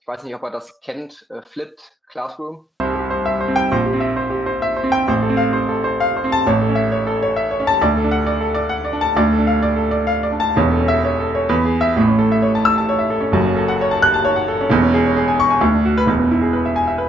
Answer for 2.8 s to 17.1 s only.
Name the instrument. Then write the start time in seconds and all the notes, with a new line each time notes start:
grand piano
Already playing: C2 C4 G4 E5
2.80 C5
2.95 G4
3.10 C5
3.26 E5
3.40 C5
3.48 C4
3.56 G5
3.72 A#1 C5
3.86 G4
3.93 C4
4.00 E5
4.16 C5
4.30 G4
4.46 C5
4.62 E5
4.77 C5
4.84 C4
4.92 G5
5.08 A1 C5
5.23 A4
5.30 C4
5.37 F5
5.53 C5
5.69 A4
5.84 C5
6.00 F5
6.17 C5
6.24 C4
6.32 A5
6.47 A1 C#5
6.61 A4
6.69 C#4
6.75 E5
6.92 C#5
7.07 A4
7.23 C#5
7.36 E5
7.51 C#5
7.60 C#4
7.67 A5
7.81 D2 D5
7.97 A4
8.04 D4
8.11 F#5
8.27 D5
8.41 A4
8.55 D5
8.69 F#5
8.85 D5
8.93 D4
9.01 A5
9.17 D2 D5
9.33 A4
9.38 D4
9.47 F5
9.63 D5
9.76 A4
9.91 D5
10.07 F5
10.23 D5
10.32 D4
10.40 A5
10.56 E1 E2 C#5
10.71 A4
10.80 C#4
10.88 E5
11.04 C#5
11.20 A4
11.35 C#5
11.49 E2 B4
11.65 G#4
11.81 E5
11.96 A1 A2
12.08 C#4
12.19 A4
12.32 E5
12.42 C#5
12.55 A5
12.65 E6
12.78 A5
12.89 C#5
12.99 E5
13.10 A4
13.20 C#4
13.32 F#1 F#2
13.46 C#4
13.56 A4
13.68 F#5
13.81 C#5
13.91 A5
14.02 F#6
14.14 A5
14.25 C#5
14.36 F#5
14.48 A4
14.61 C#4
14.70 E1 E2
14.82 C#4
14.94 G#4
15.06 C#5
15.17 G#4
15.28 G#5
15.40 C#6
15.51 G#5
15.61 D2
15.74 D4
15.85 F#4
15.97 B4
16.06 E1 E2
16.19 B3
16.31 E4
16.41 G#4
16.53 B4
16.65 E5
16.76 G#5
16.88 E5
16.98 B4